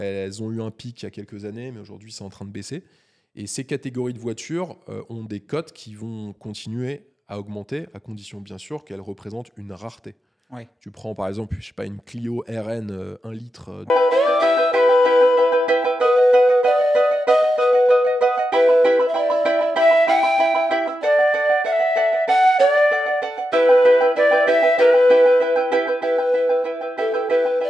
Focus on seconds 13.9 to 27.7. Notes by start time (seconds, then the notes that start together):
Already playing: B4 B5
13.96 E4 B4 G5
14.10 E4 B4 D5 E5 G5 D6
14.27 E4 B4 G5
14.40 E4 G4 B4 E5 G5 E6
14.57 E4 B4 G5
14.73 E4 G4 B4 E5 G5 C6
14.78 B5
14.89 E4 B4 G5
15.05 E4 G4 B4 E5 G5
15.21 E4 B4 G5
15.37 E4 B4 E5 G5
15.52 E4 B4 G5
15.68 E4 G4 B4 E5 G5
15.84 E4 B4 G5
16.00 B4 D#5 F#5
16.16 D#5 F#5
16.33 B4 D#5 F#5
16.49 D#5 F#5
16.63 B4 D5 D#5 F#5
16.79 D#5 F#5
16.95 B4 D#5 F#5
17.11 D#5 F#5
17.27 B4 D#5 F#5
17.42 D#5 F#5
17.58 B4 D#5 F#5
17.73 D#5 F#5
17.89 B4 D#5 F#5
18.04 D#5 F#5
18.21 B4 D#5 F#5
18.37 D#5 F#5
18.52 E4 G4 B4 E5 G5 B5
18.69 E4 E5 B5
18.84 E4 G4 E5 G5 B5
18.99 E4 E5 B5
19.08 E5
19.14 E4 D5 E5 G5 B5
19.30 E4 E5 B5
19.45 E4 G4 E5 G5 B5
19.61 E4 E5 B5
19.76 E4 G4 E5 G5 B5
19.91 E4 E5 B5
20.07 E4 G4 E5 F#5 G5 B5
20.22 E4 E5 G5 B5
20.38 E4 E5 G5 B5
20.55 E4 E5 B5
20.71 E4 G4 E5 G5 B5
20.87 E4 E5 B5
21.02 A4 D5 F#5
21.18 D5 F#5
21.34 A4 D5 F#5
21.49 D5 F#5
21.64 A4 D5 E5 F#5
21.72 E5
21.79 D5 F#5
21.96 A4 D5 F#5
22.13 D5 F#5
22.28 A4 D5 F#5
22.43 D5 F#5
22.59 A4 D5 F#5
22.75 D5 F#5
22.91 A4 D5 F#5
23.06 D5 F#5
23.22 A4 D5 F#5
23.38 D5 F#5
23.52 E4 G4 B4 C5 E5 G5
23.59 B4
23.69 E4 B4 G5
23.85 E4 G4 B4 E5 G5
24.01 E4 B4 G5
24.16 E4 B4 D5 E5 G5
24.31 E4 B4 G5
24.47 E4 G4 B4 E5 G5
24.63 E4 B4 G5
24.78 E4 G4 A#4 B4 E5 G5
24.92 E4 B4 G5
25.09 E4 G4 B4 E5 G5
25.26 E4 B4 G5
25.40 E4 B4 E5 G5
25.56 E4 B4 G5
25.72 E4 G4 B4 E5 G5
25.87 E4 B4 G5
26.02 E4 G4 B4 E5 G5
26.18 E4 B4 G5
26.34 E4 B4 E5 G5
26.49 E4 B4 G5
26.64 E4 B4 E5 G5
26.81 E4 B4 G5
26.98 E4 G4 A4 B4 E5 G5
27.14 E4 G4 B4 E5 G5
27.30 E4 G4 B4 E5 G5
27.45 E4 B4 G5
27.60 E4 B4 D5 E5 G5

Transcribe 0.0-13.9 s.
Elles ont eu un pic il y a quelques années, mais aujourd'hui c'est en train de baisser. Et ces catégories de voitures ont des cotes qui vont continuer à augmenter, à condition bien sûr qu'elles représentent une rareté. Ouais. Tu prends par exemple, je sais pas, une Clio RN euh, 1 litre euh, de